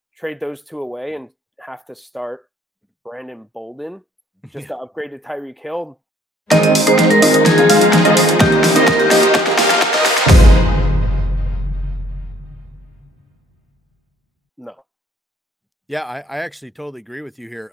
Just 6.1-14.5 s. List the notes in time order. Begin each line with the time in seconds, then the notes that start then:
6.51 G#1 D#3 G#3 C4 D#4 G#4 C5 D#5, snare, closed hi-hat, riser
6.63 D#5, closed hi-hat
6.75 open hi-hat
6.86 G#2 D#3 G#3 C4 D#4 G#4 C5 D#5, closed hi-hat
6.99 snare, closed hi-hat
7.10 A#4, closed hi-hat
7.22 G#1 D#3 G#3 C4 D#4 F4 C5 D#5, open hi-hat
7.34 closed hi-hat
7.46 F3 G#4, snare, closed hi-hat
7.57 D#3 G#3 C4 F4 G#4, closed hi-hat
7.70 F1 G#3 D#4 F4 C5 F5, open hi-hat
7.81 closed hi-hat
7.93 snare, closed hi-hat
8.05 F2 D#3 G#3 C4 D#4 F4 C5 D#5, closed hi-hat
8.17 open hi-hat
8.29 closed hi-hat
8.40 C2 C3 D#3 A#3 C4 D#4 G4 C5 D#5, kick, snare, closed hi-hat
8.52 G4, closed hi-hat
8.64 snare, open hi-hat
8.75 C2 D#3 A#3 C4 D#4 G4 A#4 C5 D#5, closed hi-hat
8.88 A#4, kick, snare, closed hi-hat
9.00 G4, closed hi-hat
9.11 C2 F3 A#3 D#4 G4 C5 D#5, snare, open hi-hat
9.23 closed hi-hat
9.35 F3 G3 D#4, kick, snare, closed hi-hat
9.46 F3 A#3 D#4 G4, snare, closed hi-hat
9.58 A#3 D#4 F4 G4 F5, snare, open hi-hat
9.70 snare, closed hi-hat
9.82 kick, snare, closed hi-hat
9.93 D#2 F3 A#3 D#4 F4 G4 D#5, snare, closed hi-hat
10.06 snare, open hi-hat
10.18 snare, closed hi-hat
10.28 F1 F3 G#3 C4 D#4 F4 G#4 C5 D#5, kick, snare, open hi-hat, impact